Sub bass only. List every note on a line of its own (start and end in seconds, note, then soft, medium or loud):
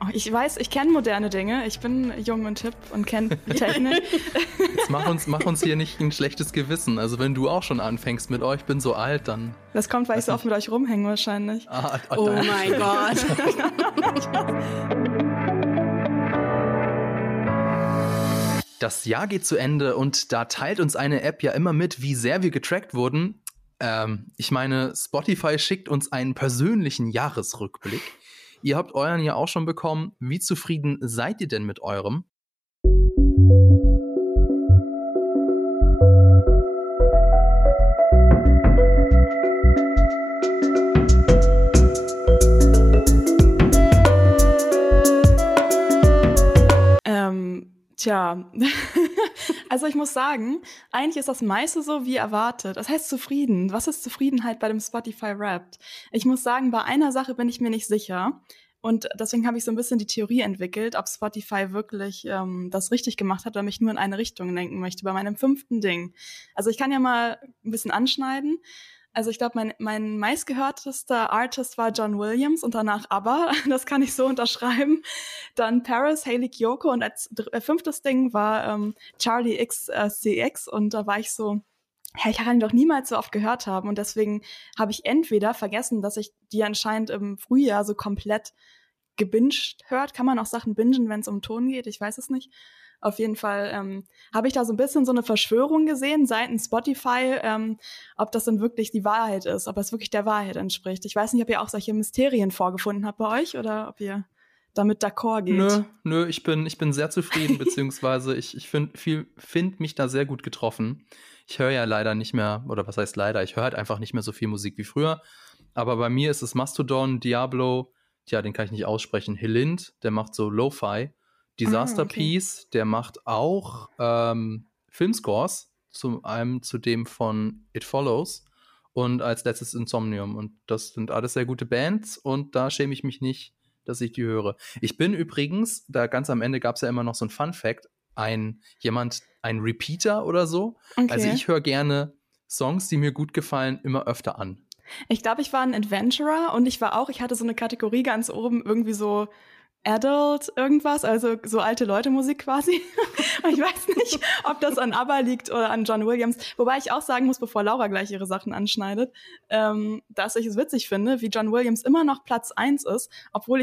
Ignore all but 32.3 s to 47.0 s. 32.84 33.07 F#1 medium
33.17 33.30 F#1 medium
33.37 33.75 F#2 medium
33.83 33.96 F#1 loud
34.36 34.44 F#1 medium
34.69 34.77 F#2 medium
35.81 35.93 F#1 medium
36.01 36.39 F#2 medium
36.47 36.59 F#1 medium
37.00 37.08 E1 medium
37.13 37.71 E1 medium
37.79 37.91 E1 medium
38.12 38.35 B1 medium
38.45 38.57 B1 medium
38.65 39.03 F#1 medium
39.11 39.23 B1 medium
39.63 39.72 B1 medium
39.96 40.05 F#1 medium
41.09 41.21 B1 medium
41.28 41.67 F#1 medium
41.74 41.87 B1 loud
42.27 42.36 A1 medium
42.41 42.99 A1 medium
43.07 43.19 A1 loud
43.39 43.62 F#1 medium
43.72 43.85 F#1 medium
43.92 44.30 F#2 medium
44.38 44.51 F#1 loud
44.91 44.99 F#1 medium
45.24 45.32 F#2 medium
46.36 46.49 F#1 medium
46.56 46.94 F#2 medium